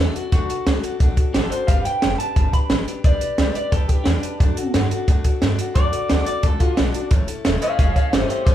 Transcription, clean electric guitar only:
0.00 0.16 A4 medium
0.16 0.31 F#4 medium
0.32 0.99 F#4 medium
1.34 1.51 A4 loud
1.50 1.67 C5 medium
1.67 1.84 F5 medium
1.85 2.18 G5 medium
2.18 2.52 A5 medium
2.54 2.70 B5 medium
3.05 3.54 D5 loud
3.56 3.72 D5 medium
3.72 3.88 A4 medium
3.88 4.05 G4 medium
4.04 4.71 D4 medium
5.75 6.25 D5 loud
6.26 6.43 D5 medium
6.43 6.60 A4 medium
6.60 6.77 F4 medium
6.78 7.11 D4 loud
7.61 7.78 C#5 medium
7.61 7.78 F5 medium
7.79 7.95 C#5 medium
7.79 7.95 F5 medium
7.96 8.12 C#5 medium
7.96 8.13 F5 medium
8.13 8.27 G4 medium
8.13 8.28 C5 loud
8.29 8.44 G4 medium
8.29 8.45 C5 medium
8.45 8.54 G4 medium
8.45 8.54 C5 medium

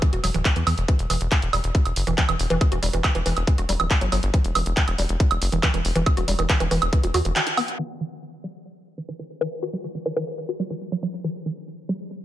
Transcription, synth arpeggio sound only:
0.13 0.16 F#4 medium
0.24 0.27 F#3 medium
0.34 0.37 E3 medium
0.56 0.63 E3 medium
0.67 0.72 E3 medium
0.88 0.96 E3 medium
1.10 1.17 E3 medium
1.53 1.58 G3 medium
2.07 2.12 E3 medium
2.18 2.23 E3 medium
2.29 2.34 E3 medium
2.50 2.55 E3 loud
2.72 2.75 F#4 medium
2.83 2.86 G3 medium
2.93 2.98 E3 medium
3.04 3.09 E3 medium
3.15 3.18 E3 loud
3.26 3.33 E3 loud
3.58 3.61 F#4 medium
3.69 3.72 G3 medium
3.80 3.85 E3 medium
4.01 4.09 F#3 medium
4.12 4.17 F#3 medium
4.34 4.41 E3 medium
4.55 4.63 E3 medium
4.98 5.03 G3 medium
5.52 5.57 E3 medium
5.63 5.68 E3 medium
5.74 5.79 E3 medium
5.96 6.00 E3 loud
6.17 6.20 F#4 medium
6.28 6.31 G3 medium
6.39 6.44 E3 medium
6.50 6.54 E3 medium
6.60 6.63 E3 loud
6.71 6.78 E3 loud
7.04 7.06 F#4 medium
7.14 7.17 F#4 loud
7.25 7.30 E3 medium
7.36 7.43 E3 medium
7.47 7.51 E4 medium
7.57 7.60 B3 loud
7.79 7.86 E3 medium
8.01 8.08 E3 medium
8.44 8.49 G3 medium
8.98 9.03 E3 medium
9.09 9.13 E3 medium
9.19 9.24 E3 medium
9.41 9.46 E3 loud
9.63 9.65 F#4 medium
9.73 9.76 G3 medium
9.84 9.89 E3 medium
9.95 10.00 E3 medium
10.06 10.09 E3 loud
10.16 10.24 E3 loud
10.49 10.52 F#4 medium
10.60 10.63 G3 medium
10.70 10.75 E3 medium
10.92 10.99 F#3 medium
11.03 11.08 F#3 medium
11.24 11.32 E3 medium
11.46 11.53 E3 medium
11.89 11.94 G3 medium

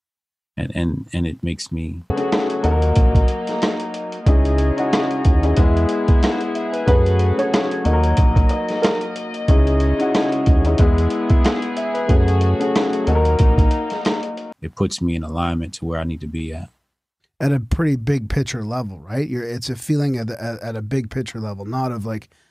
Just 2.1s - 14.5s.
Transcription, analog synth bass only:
2.64 2.93 D#2 loud
2.97 3.25 A#1 medium
4.27 4.72 C#2 loud
5.26 5.54 D#2 medium
5.58 5.86 E2 loud
6.88 7.32 F#2 loud
7.86 8.14 D#2 loud
8.18 8.47 A#1 medium
9.49 9.93 C#2 loud
10.47 10.75 D#2 medium
10.79 11.08 E2 loud
12.10 12.54 F#2 loud
13.08 13.36 D#2 loud
13.40 13.69 A#1 medium

